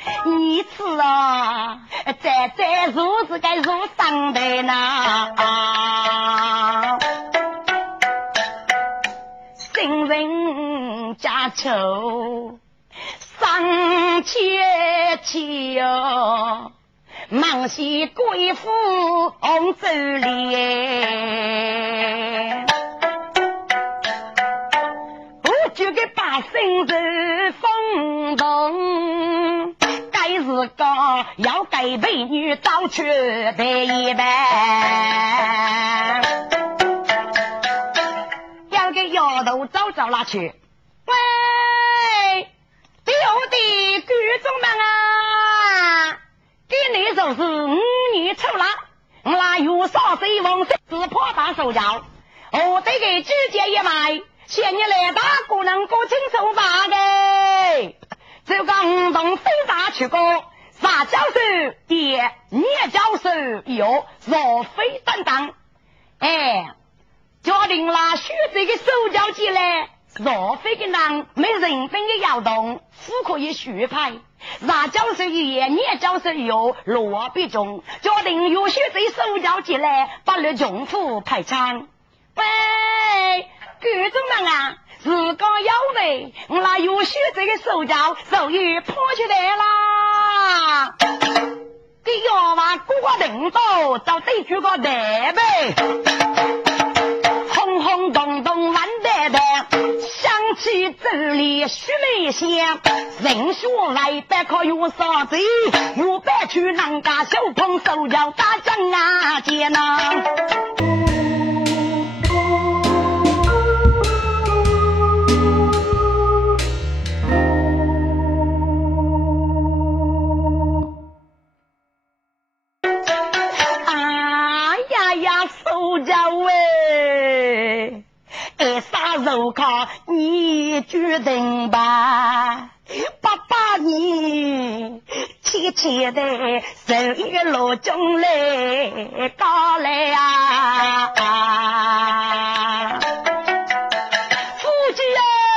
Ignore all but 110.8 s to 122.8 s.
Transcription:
Already playing: G#2 E4
111.07 A#2 D#4, kick, ride
111.66 hi-hat pedal, ride
112.23 F2 E4, kick, ride
112.30 F4
112.83 F3 C4 D#4 G#4, hi-hat pedal, ride
113.25 snare, ride
113.43 C2 A#4, kick, ride
113.85 kick
114.01 G#4, hi-hat pedal, ride
114.05 A4
114.23 D#2
114.44 C#2 G#4, ride
114.65 E2, kick, ride
115.28 E3 B3 D4 G#4, hi-hat pedal, ride
115.72 E2, ride
115.92 B1, kick
116.59 hi-hat pedal, ride
116.81 D2
117.04 E2, ride
117.23 D#2 D#3
117.28 C4 D#4 F4
117.35 G4

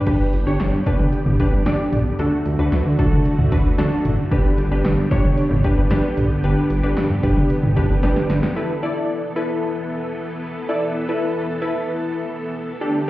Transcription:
0.07 G1 D3 B3 D4 G4 B4, kick, closed hi-hat, crash
0.33 G1, closed hi-hat
0.47 G1 D4 G4 C#5
0.60 G1, snare, closed hi-hat
0.73 G2
0.86 G1 D4 G4 B4, kick, closed hi-hat
0.99 mid tom
1.13 closed hi-hat
1.26 G1, mid tom
1.40 D4 G4 B4, kick, closed hi-hat
1.53 G2
1.66 G1 D4 G4 D5, snare, closed hi-hat
1.92 B1, closed hi-hat, mid tom
2.19 D2 A3 D4 F#4 A4, closed hi-hat
2.46 D2, closed hi-hat
2.59 D2 D4 F#4 B4
2.72 D2, snare, closed hi-hat
2.85 D3
2.99 D2 D4 F#4 A4, kick, closed hi-hat
3.12 mid tom
3.25 closed hi-hat
3.39 D2, mid tom
3.52 D2 D4 F#4 B4, kick, closed hi-hat
3.78 D2 D4 F#4 A4, snare, closed hi-hat
4.05 F#1, closed hi-hat, mid tom
4.31 G1 B3 D4 G4 B4, kick, closed hi-hat
4.58 G1, closed hi-hat
4.71 G1 D4 G4 B4
4.85 G1, snare, closed hi-hat
4.98 G2
5.11 G1 D4 G4 C#5, kick, closed hi-hat
5.24 mid tom
5.38 closed hi-hat
5.51 G1, mid tom
5.64 D4 G4 B4, kick, closed hi-hat
5.78 G2
5.90 G1 D4 G4 B4, snare, closed hi-hat
6.17 B1, closed hi-hat, mid tom
6.44 G1 D4 G4 B4, closed hi-hat
6.70 G1, closed hi-hat
6.83 G1 D4 G4 B4
6.97 G1, snare, closed hi-hat
7.10 G2
7.23 G1 D4 G4 B4, kick, closed hi-hat
7.37 mid tom
7.50 closed hi-hat
7.63 G1, mid tom
7.76 G1 D4 G4 B4, kick, closed hi-hat
7.90 mid tom
8.03 G1 D4 G4 B4, snare, closed hi-hat
8.16 snare
8.30 G1, snare, closed hi-hat
8.43 snare
8.56 E3 B3 E4 A4 B4
8.83 E4 A4 D5
9.36 E4 A4 B4
10.69 E4 A4 D5
11.09 E4 A4 B4
11.62 E4 A4 B4
12.81 D3 A3 D4 G4 A4

